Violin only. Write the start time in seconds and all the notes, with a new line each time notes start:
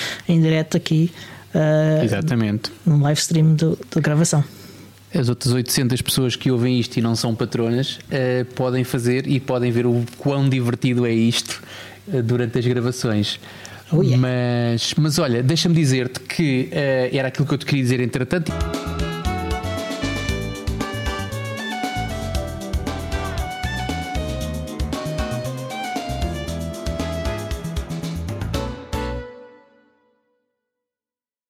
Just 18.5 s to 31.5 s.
Already playing: E4
18.99 G#4
19.25 F#4
19.52 F#5
19.64 E5
20.02 D5
20.81 D5
21.33 C#5
21.59 A5
21.72 F#5
22.10 E5
22.87 E5
23.40 F#5
23.66 A5
23.79 F#5
24.17 D#5
24.93 D#5
25.46 C5
25.71 G5
25.84 F#5
25.97 F5
26.35 D5
26.48 E5
28.56 B4
28.94 B4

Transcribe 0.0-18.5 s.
em direto aqui uh, Exatamente. num live stream de gravação. As outras 800 pessoas que ouvem isto e não são patronas eh, podem fazer e podem ver o quão divertido é isto eh, durante as gravações. Oh, yeah. mas, mas olha, deixa-me dizer-te que eh, era aquilo que eu te queria dizer entretanto